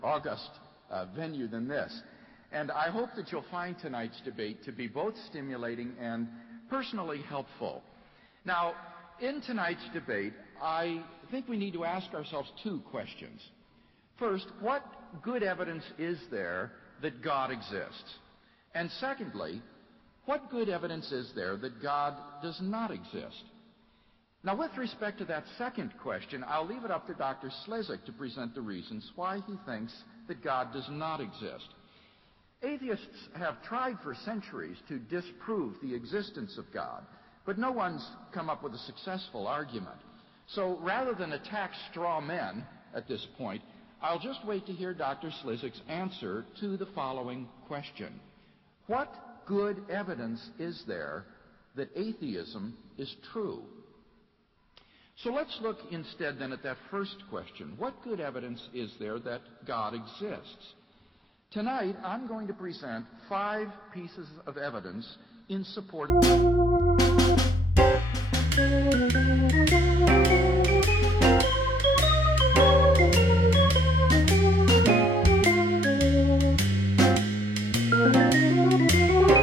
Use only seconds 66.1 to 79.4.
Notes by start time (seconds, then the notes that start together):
Already playing: A#1 F4
66.22 snare, closed hi-hat
66.80 F1
66.98 snare
67.18 snare
67.37 snare
67.76 D#3 C#4 G4 C5, kick, crash
67.94 A#1
68.13 G1, snare
68.33 D#2, snare, ride
68.52 C2, hi-hat pedal, ride
68.58 C#4
68.91 C2 B3, ride
69.09 D#2, ride
69.15 C4
69.49 D#4, ride
69.67 C#2, hi-hat pedal, ride
69.71 F4
70.07 F#3 C4 F4 G4, ride
70.24 C2, ride
70.30 F#4
70.64 G4, ride
70.82 F1, hi-hat pedal, ride
70.87 G#4
71.02 snare
71.21 F#3 C4 F4 A#4, snare, ride
71.40 G#1 C5, ride
71.80 ride
71.84 C#5
71.97 C2, hi-hat pedal, ride
72.02 D#5
72.37 C5, ride
72.55 D#2 D#3 C#4 G4 C5, ride
72.60 C#5
72.95 F4, ride
73.13 F2 A#4, hi-hat pedal, ride
73.52 C#5, ride
73.70 D#2, ride
73.76 C5
74.10 D#4, snare, ride
74.27 F2 G4, hi-hat pedal, ride
74.68 A#4, snare, ride
74.85 A#2 G#3 C#4 F4, ride
74.89 G#4
75.04 G#2
75.23 F2 G4, kick, ride
75.42 G#2 F4, hi-hat pedal, ride
75.83 C#4, ride
76.01 D#2, ride
76.40 ride
76.58 G2, hi-hat pedal, ride
76.98 F#3 C4 F4, snare, ride
77.16 G#2, ride
77.56 ride
77.74 A#2, hi-hat pedal, ride
77.92 A#3
78.05 C4
78.14 F#3 C4 F4, ride
78.20 D4
78.31 C3 D#4, ride
78.50 F4
78.64 F#4
78.71 ride
78.80 E4
78.89 F2, hi-hat pedal, ride
78.93 F4
79.09 D#2 F#4
79.20 G4
79.28 C2 D#3 C#4 G4 C5, ride
79.36 G#4